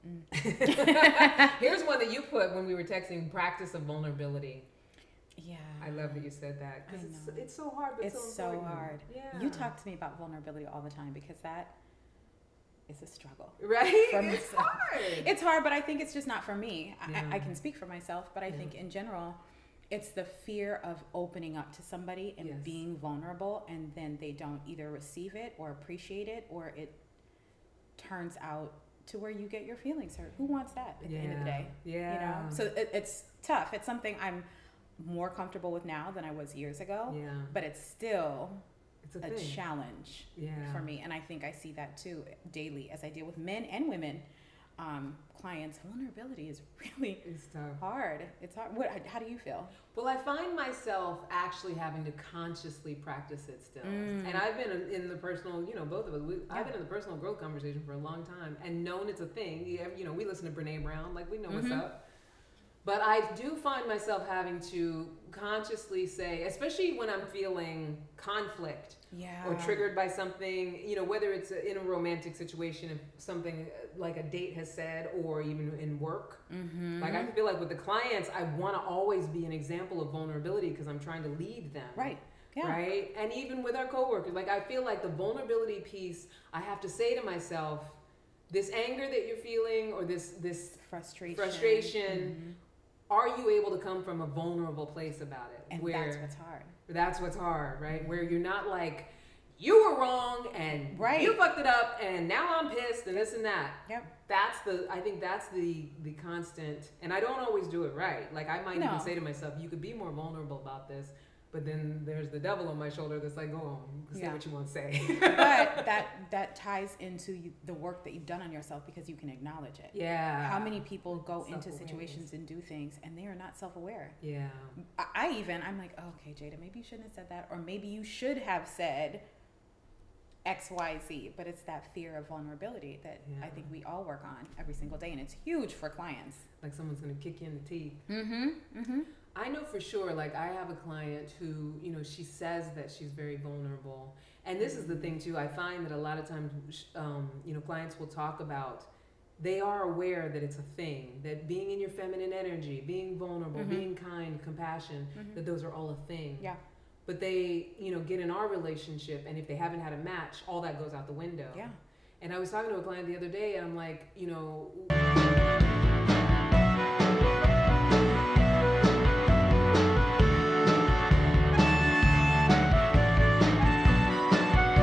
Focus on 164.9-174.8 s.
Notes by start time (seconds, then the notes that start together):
Already playing: D2 D3 A3 D4 F#4 D5
164.92 A3 E4 F#4
165.14 E3 A3 E4 F#4, snare, open hi-hat
165.37 D3 A3 D4 E4 F#4, kick
165.60 A1 D3 E3 A3 E4 F#4, kick, open hi-hat
165.82 A3 E4 F#4, kick
166.05 D3 E3 A3 D4 E4 F#4, snare, open hi-hat
166.29 A3 E4 F#4, kick
166.52 B1 B2 F#3 B3 D4 F#4 E5, kick, open hi-hat
166.76 B3 D4 F#4 B4
166.98 F#3 B3 D4 A4, snare, open hi-hat
167.21 B2 F#3 B3 D4 F#4 B4, kick
167.42 B1 B2 F#3 B3 D4 F#4 D#5, kick, open hi-hat
167.48 E5
167.67 B1 B3 D4 F#4 B4, kick
167.88 B2 F#3 B3 D4 F#4 A4, snare, open hi-hat
168.13 B3 D4 F#4 B4
168.35 B1 B2 F#3 B3 D4 F#4, kick, open hi-hat
168.40 E5
168.60 B3 D4 F#4 B4
168.81 F#3 B3 D4 F#4 A4, snare, open hi-hat
169.04 B2 F#3 B3 D4 F#4 B4, kick
169.26 F#2 B2 F#3 B3 D4 F#4 E5, kick, open hi-hat
169.48 B3 D4 F#4 B4, kick
169.72 B2 F#3 B3 D4 F#4 A4, snare, open hi-hat
169.96 B3 D4 F#4 B4, kick
170.19 D2 D3 E3 F#3 A3 D4 F#4 A4 E5 F#5, kick, open hi-hat
170.41 A3 D4 F#4
170.63 E3 A3 D4 F#4, snare, open hi-hat
170.87 D3 F#3 A3 D4 F#4, kick
171.11 D2 D3 E3 A3 D4 F#4, kick, open hi-hat
171.34 D2 A3 D4 F#4, kick
171.52 D3 G#5
171.57 E3 F#3 A3 D4 F#4 A5, snare, open hi-hat
171.80 A3 D4 F#4
172.02 D2 D3 E3 F#3 A3 D4 F#4, kick, open hi-hat
172.26 A3 D4 F#4
172.47 E3 A3 D4 F#4 F#5, snare, open hi-hat
172.71 D3 F#3 A3 D4 F#4 E5, kick
172.94 A1 D3 E3 A3 D4 F#4 D5, kick, open hi-hat
173.17 A3 D4 F#4 D5, kick
173.39 D3 E3 F#3 A3 D4 F#4, snare, open hi-hat
173.60 G#5, kick
173.64 A3 D4 F#4 A5
173.85 B1 B2 F#3 B3 D4 F#4 D5, kick, open hi-hat
174.08 B3 D4 F#4 B5
174.30 F#3 B3 D4 A5, snare, open hi-hat
174.54 B2 F#3 B3 D4 F#4 F#5, kick
174.76 B1 B2 F#3 B3 D4 F#4 D5, kick, open hi-hat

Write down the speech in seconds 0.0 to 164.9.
Mm. Here's one that you put when we were texting practice of vulnerability. yeah. I love that you said that because it's, it's so hard, but It's so, so hard. Yeah. You talk to me about vulnerability all the time because that is a struggle. right? It's hard. It's hard, but I think it's just not for me. I, Yeah. I, I can speak for myself, but I Yeah. think in general, it's the fear of opening up to somebody and Yes. being vulnerable, and then they don't either receive it or appreciate it, or it turns out to where you get your feelings hurt. Who wants that at the end of the day? Yeah. You know, so it, it's tough. It's something I'm more comfortable with now than I was years ago, yeah, but it's still it's a, a challenge yeah. for me and i think i see that too daily as i deal with men and women um, clients vulnerability is really It's tough. hard it's hard what how do you feel Well, I find myself actually having to consciously practice it still. Mm. And I've been in- in the personal, you know, both of us, we, Yeah. I've been in the personal growth conversation for a long time and known it's a thing. You you know, we listen to Brene Brown, like we know what's Mhm. up. But I do find myself having to consciously say, especially when I'm feeling conflict yeah or triggered by something, you know, whether it's in a romantic situation, if something uh, like a date has said, or even in work. mm-hmm. Like I feel like with the clients, I want to always be an example of vulnerability because I'm trying to lead them. right yeah Right. And even with our coworkers, like I feel like the vulnerability piece, I have to say to myself, this anger that you're feeling or this this frustration frustration, Mhm. Are you able to come from a vulnerable place about it? and where that's what's hard that's what's hard, right? Mm-hmm. Where you're not like you were wrong and Right. you fucked it up and now I'm pissed and this and that yep that's the i think that's the the constant and i don't always do it right like i might No. even say to myself you could be more vulnerable about this but then there's the devil on my shoulder that's like go on say Yeah. what you want to say but that that ties into you, the work that you've done on yourself because you can acknowledge it yeah how many people go into situations and do things and they are not self-aware yeah I, I even I'm like, oh, okay, Jada, maybe you shouldn't have said that, or maybe you should have said X, Y, Z. But it's that fear of vulnerability that I think we all work on every single day, and it's huge for clients. like someone's gonna kick you in the teeth Mm-hmm. Mm-hmm. I know for sure, like, I have a client who, you know, she says that she's very vulnerable. And this is the thing, too. I find that a lot of times, um, you know, clients will talk about, they are aware that it's a thing, that being in your feminine energy, being vulnerable, Mhm. being kind, compassion, Mhm. that those are all a thing. Yeah. But they, you know, get in our relationship, and if they haven't had a match, all that goes out the window. Yeah. And I was talking to a client the other day, and I'm like, you know,